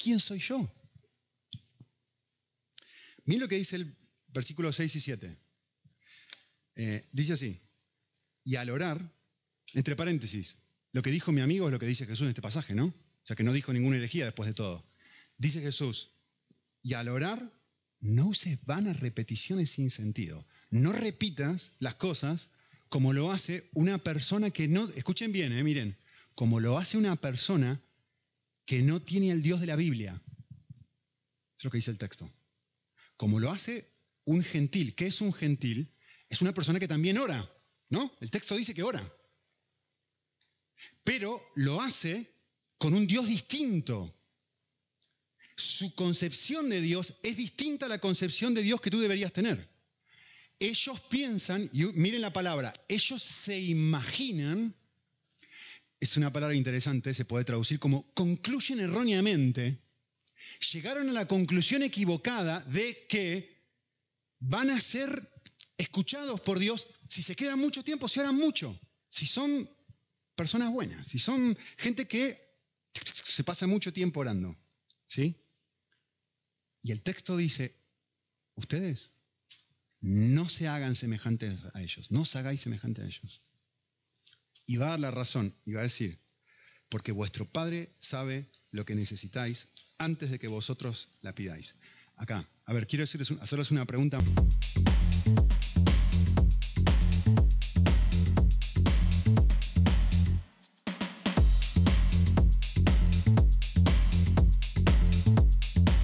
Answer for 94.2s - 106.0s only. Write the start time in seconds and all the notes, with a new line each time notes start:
94.26 F1, closed hi-hat, shaker
94.37 F2, kick, closed hi-hat, shaker
94.51 closed hi-hat, shaker
94.62 open hi-hat, shaker
94.76 F1, closed hi-hat, shaker
94.86 kick, snare, closed hi-hat, shaker
95.01 F2, closed hi-hat, shaker
95.12 open hi-hat, shaker
95.26 A2, closed hi-hat, shaker
95.37 kick, closed hi-hat, shaker
95.50 snare, closed hi-hat, shaker
95.62 open hi-hat, shaker
95.76 F2, closed hi-hat, shaker
95.87 F1, kick, snare, closed hi-hat, shaker
96.01 closed hi-hat, shaker
96.12 F2, open hi-hat, shaker
96.26 F1, closed hi-hat, shaker
96.37 F2, kick, closed hi-hat, shaker
96.51 closed hi-hat, shaker
96.62 open hi-hat, shaker
96.76 F1, closed hi-hat, shaker
96.87 kick, snare, closed hi-hat, shaker
97.01 F2, closed hi-hat, shaker
97.12 open hi-hat, shaker
97.26 A2, closed hi-hat, shaker
97.37 kick, closed hi-hat, shaker
97.51 closed hi-hat, shaker
97.62 open hi-hat, shaker
97.76 F2, closed hi-hat, shaker
97.86 F1, kick, snare, closed hi-hat, shaker
98.01 closed hi-hat, shaker
98.12 F2, open hi-hat, shaker
98.26 F1, closed hi-hat, shaker
98.37 F2, kick, closed hi-hat, shaker
98.51 closed hi-hat, shaker
98.62 open hi-hat, shaker
98.75 F1, closed hi-hat, shaker
98.86 kick, snare, closed hi-hat, shaker
99.00 F2, closed hi-hat, shaker
99.11 open hi-hat, shaker
99.25 A2, closed hi-hat, shaker
99.37 kick, closed hi-hat, shaker
99.50 snare, closed hi-hat, shaker
99.62 open hi-hat, shaker
99.76 F2, closed hi-hat, shaker
99.86 F1, kick, snare, closed hi-hat, shaker
100.01 closed hi-hat, shaker
100.12 F2, open hi-hat, shaker
100.26 F1, closed hi-hat, shaker
100.87 snare
101.01 snare
101.26 snare
101.37 kick, closed hi-hat, crash, shaker
101.52 shaker
101.62 open hi-hat, shaker
101.76 F2, closed hi-hat, shaker
101.86 F1, kick, snare, closed hi-hat, shaker
102.01 closed hi-hat
102.12 F2, open hi-hat, shaker
102.26 F1, closed hi-hat, shaker
102.37 F2, kick, closed hi-hat, shaker
102.52 shaker
102.62 open hi-hat, shaker
102.76 F1, closed hi-hat, shaker
102.87 kick, snare, closed hi-hat, shaker
103.01 F2
103.12 open hi-hat, shaker
103.26 A2, closed hi-hat, shaker
103.37 kick, closed hi-hat, shaker
103.52 shaker
103.62 open hi-hat, shaker
103.76 F2, closed hi-hat, shaker
103.86 F1, kick, snare, closed hi-hat, shaker
104.01 closed hi-hat
104.12 F2, open hi-hat, shaker
104.26 F1, closed hi-hat, shaker
104.37 F2, kick, closed hi-hat, shaker
104.52 shaker
104.62 open hi-hat, shaker
104.76 F1, closed hi-hat, shaker
104.87 kick, snare, closed hi-hat, shaker
105.01 F2
105.12 open hi-hat, shaker
105.26 A2, closed hi-hat, shaker
105.37 kick, closed hi-hat, shaker
105.52 shaker
105.62 open hi-hat, shaker
105.76 F2, closed hi-hat, shaker
105.87 F1, kick, snare, closed hi-hat, shaker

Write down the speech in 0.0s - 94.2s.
quién soy yo. Miren lo que dice el versículo 6 y 7. Eh, dice así, y al orar, entre paréntesis, lo que dijo mi amigo es lo que dice Jesús en este pasaje, ¿no? O sea que no dijo ninguna herejía después de todo. Dice Jesús, y al orar, no uses vanas repeticiones sin sentido. No repitas las cosas como lo hace una persona que no, escuchen bien, eh, miren, como lo hace una persona que no tiene el Dios de la Biblia. Es lo que dice el texto. Como lo hace un gentil. ¿Qué es un gentil? Es una persona que también ora, ¿no? El texto dice que ora. Pero lo hace con un Dios distinto, su concepción de Dios es distinta a la concepción de Dios que tú deberías tener. Ellos piensan, y miren la palabra, ellos se imaginan, es una palabra interesante, se puede traducir como concluyen erróneamente, llegaron a la conclusión equivocada de que van a ser escuchados por Dios si se quedan mucho tiempo, si oran mucho, si son personas buenas, si son gente que se pasa mucho tiempo orando. ¿Sí? Y el texto dice, ustedes no se hagan semejantes a ellos, no os hagáis semejantes a ellos. Y va a dar la razón y va a decir, porque vuestro Padre sabe lo que necesitáis antes de que vosotros la pidáis. acá. A ver, quiero hacerles una pregunta